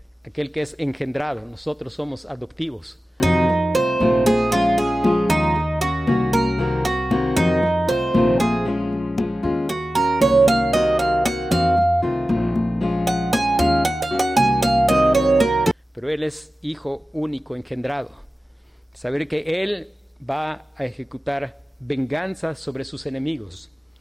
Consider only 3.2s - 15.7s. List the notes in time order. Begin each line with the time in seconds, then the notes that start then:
Already playing: C3 D#3 A#3 C4 F#4
3.22 F2 D#4, high conga, low conga
3.49 muted steel-string acoustic guitar stroke, high conga
3.74 C2 A3 C4 F4 C5, high conga
4.00 A#1 C3 D#3 A3 C4 F4, high conga
4.26 A3 C4 F4 G#4, high conga
4.51 F3 G#3 C#4 F4, high conga
4.78 G#3 C#4 F4 G#4, high conga
5.04 F3 G#3 C#4 F4, high conga
5.29 D#2 D#4, high conga
5.56 muted steel-string acoustic guitar stroke, high conga
5.81 A#3 C#4 F#4, high conga
6.07 C2 D#3 A#3 C#4 F#4, high conga
6.33 A#3 C#4 F#4 A#4, high conga
6.58 C3 D#3 A#3 C4 F#4, high conga
6.84 A#3 C4 F#4, high conga
7.10 C3 D#3 A#3 C4 F#4, high conga
7.37 F2 D#4, high conga, low conga
7.62 muted steel-string acoustic guitar stroke, high conga
7.87 C2 A3 C4 F4 C5, high conga
8.14 A#1 C3 D#3 A3 C4 F4, high conga
8.40 A3 C4 F4 G#4, high conga
8.65 F3 G#3 C#4 F4, high conga
8.93 high conga
9.17 F3 G#3 C#4 F4, high conga
9.43 D#2 G#3 C#4 F4, high conga
9.69 F#4, muted steel-string acoustic guitar stroke, high conga
9.95 A#3 C#4 F#4 A#4, high conga
10.21 C2 D#3 A#3 C#4 F#4 C#5, high conga
10.47 F5, high conga
10.73 C3 D#3 A#3 C4 F#4 D#5, high conga
10.99 F5, high conga
11.25 D#3 A#3 C4 F#4 F#5, high conga
11.51 F2 D#3 A#3 C4 F#4 F5, high conga, low conga
11.77 muted steel-string acoustic guitar stroke, high conga
12.02 C2 D#3 A3 C4 F4, high conga
12.28 A#1 D#3 A3 C4 F4, high conga
12.56 high conga
12.81 F3 G#3 C#4 F4, high conga
13.07 F#5, high conga
13.33 F3 G#3 C#4 F4 G#5, high conga
13.59 D#2 G#3 C#4 F4 F5, high conga
13.85 F#5, muted steel-string acoustic guitar stroke, high conga
14.02 F5
14.11 A#3 C#4 F#4, high conga
14.19 F#5
14.36 C2 D#3 A#3 C#4 F#4 G#5, high conga
14.63 F5, high conga
14.88 C3 D#3 A#3 C4 F#4 D#5, high conga
15.15 C#5, high conga
15.40 D#3 A#3 C4 F#4 A#4, high conga
15.66 F2 A#3 C4 F#4 A4, high conga, low conga